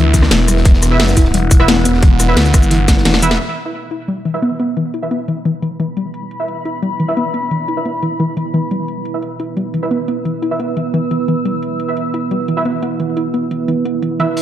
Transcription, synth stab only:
0.91 E4 B4 E5
1.60 E4 B4 E5
2.28 E4 B4 E5
3.23 E4 B4 E5
3.65 E4 B4 E5
4.34 E4 B4 E5
5.02 E4 B4 E5
6.40 E4 B4 E5
7.08 E4 B4 E5
7.77 E4 B4 E5
9.14 E4 B4 E5
9.83 E4 B4 E5
10.51 E4 B4 E5
11.88 E4 B4 E5
12.57 E4 B4 E5
14.20 E4 B4 E5

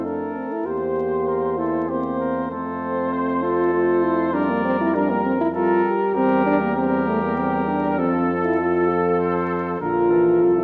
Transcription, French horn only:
0.05 D4
0.36 C4
0.52 E4
0.66 G4
1.58 E4
1.89 C4
2.51 C4
3.43 F4
3.74 F4
4.03 E4
4.34 D4
4.50 A#3
4.65 C4
4.81 E4
4.96 D4
5.12 A#3
5.26 C4
5.41 E4
5.56 F4
5.86 G4
6.16 C4
6.46 D4
6.61 A#3
6.76 C4
7.07 A3
7.23 A#3
7.38 C4
7.67 D4
7.99 C4
8.44 E4
8.60 F4
8.90 A4
9.81 F4
10.58 E4

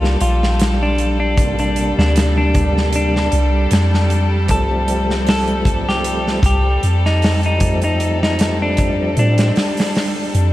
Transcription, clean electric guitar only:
Already playing: F4
0.21 F4
0.82 D4
1.20 D4
1.60 D4
1.99 D4
2.38 D4
2.96 D4
4.51 A4
5.29 A4
5.89 G4
6.46 G4
7.06 D#4
7.46 D#4
7.84 D#4
8.23 D#4
8.62 D4
9.19 D4

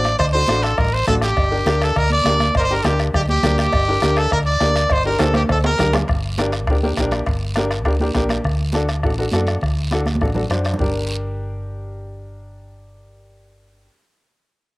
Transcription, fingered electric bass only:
Already playing: A1
0.19 D2
0.48 A1
0.78 A1
1.08 A1
1.37 G1
1.66 D2
1.96 D2
2.25 D2
2.55 G1
2.84 D2
3.15 D2
3.44 D2
3.73 G1
4.02 D2
4.32 D2
4.61 D2
4.90 G1
5.19 D2
5.49 D2
5.79 D2
6.09 G1
6.68 D2
6.97 A#1
7.27 G1
7.86 D2
8.15 A#1
8.44 D2
9.03 A1
9.32 F#2
9.62 D2
10.21 A1
10.50 F#2
10.80 G1

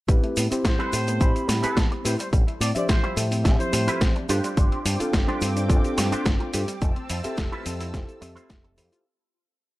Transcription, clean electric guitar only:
0.64 muted clean electric guitar stroke
0.79 C4 G4 A4 B4
1.07 muted clean electric guitar stroke
1.48 muted clean electric guitar stroke
1.63 C4 G4 A4 B4
1.91 muted clean electric guitar stroke
2.04 muted clean electric guitar stroke
2.88 muted clean electric guitar stroke
3.03 E4 F4 G4 C5
3.31 muted clean electric guitar stroke
3.73 muted clean electric guitar stroke
3.87 E4 F4 G4 B4
4.15 muted clean electric guitar stroke
4.29 D4 F4 G4 C5
5.13 muted clean electric guitar stroke
5.28 D4 F4 G4 C5
5.55 muted clean electric guitar stroke
5.97 muted clean electric guitar stroke
6.12 D4 F4 G4 C5
6.40 muted clean electric guitar stroke
6.54 muted clean electric guitar stroke
7.37 muted clean electric guitar stroke
7.52 E4 F4 A4 B4
7.80 muted clean electric guitar stroke
8.21 muted clean electric guitar stroke
8.35 E4 F4 A4 C5
8.64 muted clean electric guitar stroke
8.77 muted clean electric guitar stroke

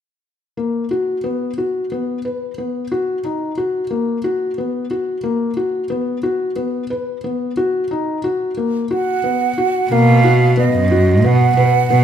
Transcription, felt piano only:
0.57 A#3
0.91 F#4
1.24 B3
1.58 F#4
1.92 B3
2.25 B4
2.58 B3
2.92 F#4
3.24 D#4
3.58 F#4
3.90 A#3
4.24 F#4
4.58 B3
4.91 F#4
5.23 A#3
5.57 F#4
5.90 B3
6.23 F#4
6.56 B3
6.90 B4
7.24 B3
7.57 F#4
7.91 D#4
8.24 F#4
8.57 A#3
8.91 F#4
9.24 B3
9.58 F#4
9.92 A#3
10.24 F#4
10.57 B3
10.91 F#4
11.24 B3
11.57 B4
11.90 B3

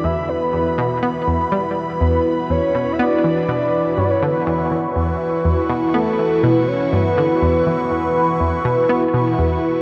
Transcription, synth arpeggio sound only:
0.04 E2
0.53 E2
0.78 B2
1.03 B3
1.27 E2
1.52 G3
2.01 E2
2.50 E2
2.75 B2
2.99 B3
3.24 E3
3.49 B2
3.98 G2
4.22 D3
4.47 E2
4.71 E3
4.96 E2
5.45 E2
5.70 B2
5.94 B3
6.19 E3
6.44 B2
6.93 G2
7.17 D3
7.42 E2
7.67 E3
7.91 E2
8.40 E2
8.65 B2
8.90 B3
9.14 B2
9.39 E2

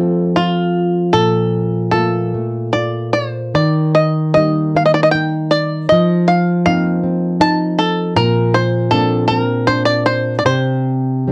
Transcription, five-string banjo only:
Already playing: A4
0.36 F4
1.13 A4
1.92 A4
2.73 D5
3.13 C5
3.55 D5
3.95 D#5
4.34 D#5
4.76 F5
4.85 D#5
4.94 D5
5.03 D#5
5.11 G5
5.51 D5
5.89 D#5
6.28 F5
6.66 F5
7.41 A5
7.78 A4
8.16 A#4
8.54 C5
8.91 A4
9.28 A4
9.39 A#4
9.67 C5
9.85 D5
10.06 C5
10.39 D5
10.46 C5

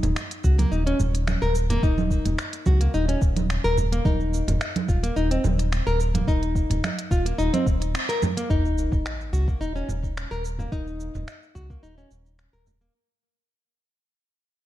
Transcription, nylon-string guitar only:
Already playing: D#4
0.44 F#4
0.58 A#3
0.72 D#4
0.87 C#4
1.42 A#4
1.70 A#3
1.83 D#4
2.66 F#4
2.81 A#3
2.94 D#4
3.09 C#4
3.64 A#4
3.92 A#3
4.05 D#4
4.89 F4
5.03 A#3
5.16 D#4
5.31 C4
5.87 A#4
6.15 A#3
6.28 D#4
7.11 F4
7.26 A#3
7.38 D#4
7.54 C4
8.09 A#4
8.37 A#3
8.50 D#4
9.33 F#4
9.48 A#3
9.61 D#4
9.76 C#4
10.31 A#4
10.59 A#3
10.72 D#4
11.55 F#4
11.70 A#3
11.83 D#4
11.98 C#4
12.53 A#4
12.81 A#3

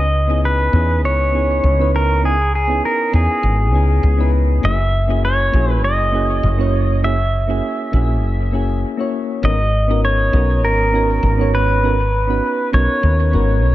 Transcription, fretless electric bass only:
Already playing: C#2
0.73 E2
1.03 C#2
1.63 C#2
3.13 E2
3.43 G#1
3.73 C#2
4.03 C#2
4.63 F#1
5.53 A#1
5.83 F#1
6.43 F#1
7.93 A#1
8.23 F#1
9.43 G#1
10.33 B1
10.63 G#1
11.23 G#1
12.73 B1
13.03 D#2
13.33 G#1
13.63 B1

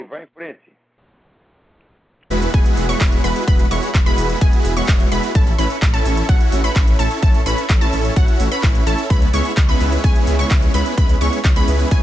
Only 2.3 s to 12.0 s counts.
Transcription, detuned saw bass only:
2.30 E1
2.54 E1
2.77 E1
3.01 E1
3.24 E1
3.48 E1
3.71 E1
3.94 E1
4.18 E1
4.41 E1
4.65 E1
4.88 E1
5.12 E1
5.35 A1
5.59 A1
5.82 A1
6.05 A1
6.29 A1
6.52 A1
6.76 A1
6.99 A1
7.23 A1
7.46 A1
7.70 A1
7.93 A1
8.16 A1
8.40 A1
8.63 A1
8.87 A1
9.10 C#2
9.34 C#2
9.57 C#2
9.80 C#2
10.04 C#2
10.27 C#2
10.51 C#2
10.74 C#2
10.98 C#2
11.21 C#2
11.44 C#2
11.68 C#2
11.91 C#2

